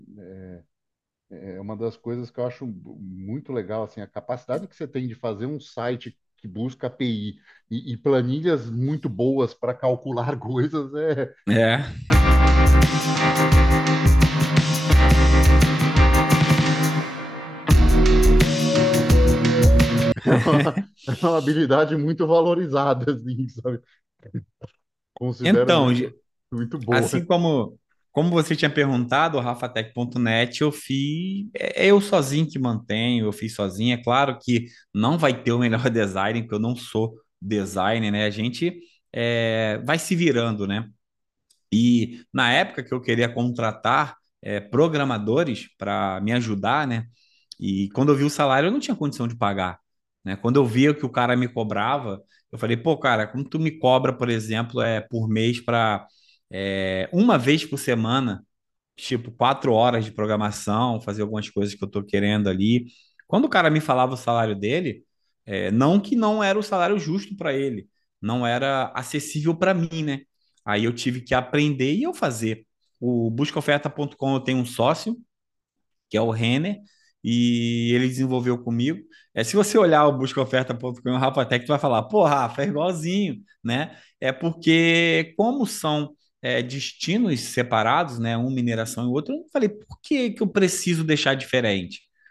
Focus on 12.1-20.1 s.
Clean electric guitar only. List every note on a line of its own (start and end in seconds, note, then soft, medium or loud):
12.10 13.12 D#3 medium
12.10 13.13 C4 medium
12.15 13.15 G4 loud
13.16 14.87 D#3 medium
13.16 14.88 C4 medium
13.21 14.89 G4 loud
14.90 15.91 D#3 loud
14.90 15.93 C4 medium
14.95 15.94 G4 loud
15.95 16.97 D#3 medium
15.95 16.98 C4 medium
16.00 16.99 G4 loud
17.68 18.70 D#3 medium
17.68 18.71 A#3 medium
17.73 18.73 F#4 loud
18.73 20.12 A#2 medium
18.73 20.12 D#3 medium
18.78 20.12 F#4 loud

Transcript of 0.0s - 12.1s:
é é uma das coisas que eu acho muito legal, assim, a capacidade que você tem de fazer um site que busca API e, e planilhas muito boas para calcular coisas é, É.